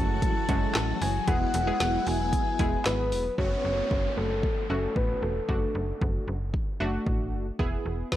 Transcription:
Already playing: F#1 E3 F#3 G#3 A3 C#4 F#4 A5
0.22 kick, closed hi-hat
0.49 F#1 G#3 A3 C#4 F#4, kick, closed hi-hat
0.75 A1, snare, clap, closed hi-hat
1.01 F#1 G#5, open hi-hat
1.27 E1 G#3 B3 E4 G#4 F#5, kick, closed hi-hat
1.54 E1, closed hi-hat
1.67 G#3 B3 E4 G#4
1.80 E1, snare, closed hi-hat
2.06 E1 G#5, open hi-hat
2.33 kick, closed hi-hat
2.59 E1 G#3 B3 E4 G#4, kick, closed hi-hat
2.86 G#1 B4, snare, clap, closed hi-hat
3.12 E1, open hi-hat
3.38 F#1 A3 C#4 F#4 C#5, kick, downlifter
3.64 F#1
3.91 F#1, kick
4.17 F#1 A4
4.43 kick
4.70 F#1 A3 C#4 F#4 A4
4.96 A1 B4, kick
5.22 E1 A4
5.49 F#1 A3 D4 F#4, kick
5.75 F#1
6.01 F#1, kick
6.28 F#1
6.54 kick
6.80 F#1 A3 D4 F#4
7.06 A1, kick
7.33 F#1
7.59 E1 B3 E4 G#4, kick
7.86 E1
8.12 E1 B4, kick, snare

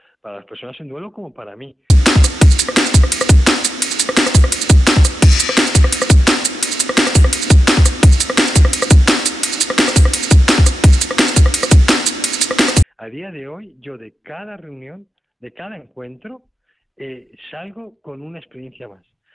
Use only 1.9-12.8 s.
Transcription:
2.06 snare, closed hi-hat, ride
2.15 kick
2.24 cross-stick, closed hi-hat, ride, shaker
2.41 kick, closed hi-hat, ride
2.51 shaker
2.59 closed hi-hat, ride, shaker
2.68 cross-stick
2.77 snare, closed hi-hat, ride
2.86 shaker
2.94 kick, closed hi-hat, ride, shaker
3.03 cross-stick
3.12 closed hi-hat, ride
3.21 cross-stick, shaker
3.29 kick, closed hi-hat, ride, shaker
3.47 snare, closed hi-hat, ride
3.65 closed hi-hat, ride, shaker
3.82 closed hi-hat, ride
3.91 shaker
4.00 closed hi-hat, ride, shaker
4.09 cross-stick
4.17 snare, closed hi-hat, ride
4.26 cross-stick, shaker
4.35 kick, open hi-hat, ride, shaker
4.44 cross-stick
4.52 closed hi-hat, ride
4.61 shaker
4.70 kick, closed hi-hat, ride, shaker
4.87 snare, closed hi-hat, ride
4.96 kick
5.05 cross-stick, closed hi-hat, ride, shaker
5.22 kick, closed hi-hat, crash, ride
5.32 shaker
5.40 closed hi-hat, ride, shaker
5.49 cross-stick
5.57 snare, closed hi-hat, ride
5.67 shaker
5.75 kick, closed hi-hat, ride, shaker
5.84 cross-stick
5.92 closed hi-hat, ride
6.02 cross-stick, shaker
6.10 kick, closed hi-hat, ride, shaker
6.28 snare, closed hi-hat, ride
6.45 closed hi-hat, ride, shaker
6.63 closed hi-hat, ride
6.72 shaker
6.80 closed hi-hat, ride, shaker
6.89 cross-stick
6.98 snare, closed hi-hat, ride
7.07 cross-stick, shaker
7.15 kick, open hi-hat, ride, shaker
7.24 cross-stick
7.33 closed hi-hat, ride
7.42 shaker
7.50 kick, closed hi-hat, ride, shaker
7.68 snare, closed hi-hat, ride
7.77 kick
7.86 cross-stick, closed hi-hat, ride, shaker
8.03 kick, closed hi-hat, ride
8.12 shaker
8.20 closed hi-hat, ride, shaker
8.30 cross-stick
8.38 snare, closed hi-hat, ride
8.47 shaker
8.56 kick, closed hi-hat, ride, shaker
8.65 cross-stick
8.73 closed hi-hat, ride
8.82 cross-stick, shaker
8.91 kick, closed hi-hat, ride, shaker
9.08 snare, closed hi-hat, ride
9.26 closed hi-hat, ride, shaker
9.43 closed hi-hat, ride
9.53 shaker
9.61 closed hi-hat, ride, shaker
9.70 cross-stick
9.79 snare, closed hi-hat, ride
9.88 cross-stick, shaker
9.96 kick, open hi-hat, ride, shaker
10.05 cross-stick
10.14 closed hi-hat, ride
10.23 shaker
10.31 kick, closed hi-hat, ride, shaker
10.49 snare, closed hi-hat, ride
10.58 kick
10.66 cross-stick, closed hi-hat, ride, shaker
10.84 kick, closed hi-hat, ride
10.93 shaker
11.01 closed hi-hat, ride, shaker
11.11 cross-stick
11.19 snare, closed hi-hat, ride
11.28 shaker
11.36 kick, closed hi-hat, ride, shaker
11.46 cross-stick
11.54 closed hi-hat, ride
11.63 cross-stick, shaker
11.71 kick, closed hi-hat, ride, shaker
11.89 snare, closed hi-hat, ride
12.06 closed hi-hat, ride, shaker
12.24 closed hi-hat, ride
12.33 shaker
12.41 closed hi-hat, ride, shaker
12.51 cross-stick
12.59 snare, closed hi-hat, ride
12.68 cross-stick, shaker
12.77 kick, open hi-hat, ride, shaker

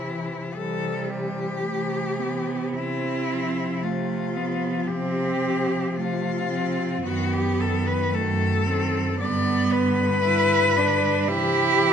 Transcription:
Already playing: C3 E4
0.01 E3
0.54 C3 E3 G3 A4
1.09 E3 G4
1.63 C3 A3
2.19 E3 B3
2.74 C3 C4 E4
3.30 F3
3.82 C3 A3 F4
4.36 F3 B3
4.87 C3 C4 G4
5.42 F3
5.96 C3 A3 F4
6.50 F3 C4
7.04 F#2 D#3 B3 F#4
7.33 G4
7.58 D#3 A4
7.87 B4
8.12 F#2 A3 A4
8.64 D#3 C4
9.18 G2 D3 B3 D5
9.70 D3 B4
10.23 G2 E4
10.76 D3 D4
11.27 C3 E3 E4 G4
11.80 E3

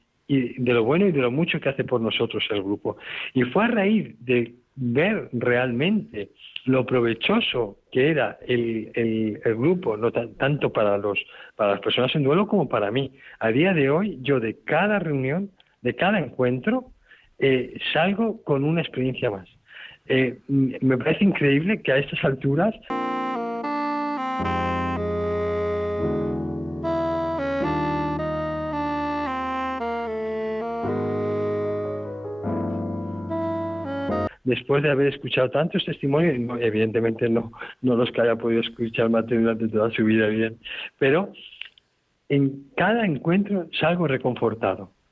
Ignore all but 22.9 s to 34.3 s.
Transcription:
Already playing: A#2 F3 A#3 C4 D4 F4 A4 A#4
23.36 A#3
23.63 D4
24.17 C4
24.39 F2 F3 G#3 D#4 G4
24.45 C4
24.97 G#3
25.98 E2 E3 G#3
26.02 D3 F#4
26.83 E4
27.38 C#4
27.60 D#2 D#3 G3 F4 D5
27.64 D4
28.18 D#4
28.72 D4
29.27 C4
29.80 A#3
30.07 A3
30.61 A#3
30.83 G#2 D#3 B3 F#4 A#4
30.89 G#3
31.65 D#5
31.85 C#5
32.04 B4
32.24 G#4
32.43 G2 F3 A3 B3
32.48 E4
33.30 E4
33.85 C#4
34.08 F#2 F#3 G#3 A#3 D#4 C5 F5

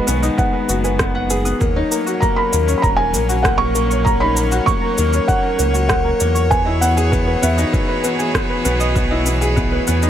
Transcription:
Already playing: D#3 G#3 B3 F#4 G#4 B4 D#5 G#5
0.07 B1 B3 B4, shaker
0.23 D#4 D#6, shaker
0.38 B3 B4 F#5, kick, shaker
0.53 B4 B5
0.69 F#1 F#4 B4, shaker
0.84 B4 G#5, shaker
0.99 B3 B4, kick, cross-stick, shaker
1.15 F#5 B5
1.30 G#4 B4, shaker
1.45 B3 D#6, shaker
1.60 D#2 F#3 A#3 C#4 A#4 C#5, kick, shaker
1.76 D#4 C#5
1.91 A#3 A#5, shaker
2.06 F#4 F#5, shaker
2.20 A#3 A#4 A#5, kick, shaker
2.36 A#4 A#5 B5
2.52 D#2 A#3 A#4, shaker
2.67 C#4 C#6, shaker
2.78 B5
2.82 D#1 A#3 A#4 A#5, kick, shaker
2.96 A#4 G#5 A#5
3.14 A#1 A#3 A#4, shaker
3.29 F#4 F#5, shaker
3.43 A#3 A#4 F#5, kick, cross-stick, shaker
3.58 A#4 A#5 C#6
3.75 A#3 A#4, shaker
3.90 C#5 C#6, shaker
4.05 A#3 A#4 A#5, kick, shaker
4.20 D#4 C#5 B5
4.36 A#3 A#5, shaker
4.51 F#4 F#5, shaker
4.66 A#3 A#4 C#6, kick, shaker
4.81 A#4 A#5
4.96 D#2 A#3 A#4, shaker
5.12 C#4 C#6, shaker
5.27 A#3 A#4 F#5, kick, shaker
5.43 A#4 A#5
5.58 C#2 A#3 A#4, shaker
5.73 F#4 F#5, shaker
5.89 A#3 A#4 F#5, kick, cross-stick, shaker
6.04 A#4 A#5
6.20 E2 A#3 A#4, shaker
6.35 C#5 C#6, shaker
6.50 E3 B3 F#4 G#4 B4 G#5, kick, shaker
6.65 E4 D#5
6.80 B3 F#5 B5, shaker
6.97 G#4 G#5, shaker
7.12 B3 B4, kick, shaker
7.27 B4 B5
7.42 E2 B3 B4 E5, shaker
7.57 D#4 D#6, shaker
7.73 B3 B4, kick, shaker
7.88 B4 B5
8.03 B3 B4, shaker
8.19 G#4 G#5, shaker
8.34 B3 B4, kick, cross-stick, shaker
8.50 B4 B5
8.64 B1 B3 B4, shaker
8.80 D#5 D#6, shaker
8.95 B3 B4, kick, shaker
9.11 E4 D#5
9.26 B3 B5, shaker
9.41 G#4 G#5, shaker
9.56 B3 B4, kick, shaker
9.72 B4 B5
9.87 E2 B3 B4, shaker
10.03 D#4 D#6, shaker

